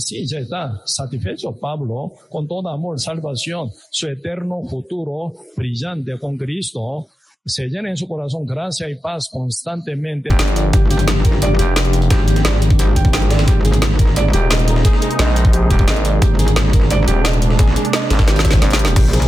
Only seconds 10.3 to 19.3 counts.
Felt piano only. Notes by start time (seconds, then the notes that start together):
10.39 D5
10.56 D5
10.73 G4
10.91 G4
11.25 A#4
11.42 D5
11.59 G4
11.76 D5
12.10 G4
12.28 G4
12.45 D5
12.79 G4
12.96 G5
13.13 G5
13.31 D5
13.48 G4
13.65 G#4
13.99 A#4
14.16 D5
14.33 G4
14.51 D#5
14.85 G#4
15.02 G#4
15.19 D#5
15.53 G4
15.70 G4
15.88 D#5
16.05 D5
16.22 G4
16.39 G#4
16.73 A#4
16.91 D5
17.08 G4
17.25 D#5
17.59 G#4
17.76 G#4
17.93 D#5
18.28 G4
18.45 G4
18.62 D5
18.79 G4
18.96 G4
19.13 G#4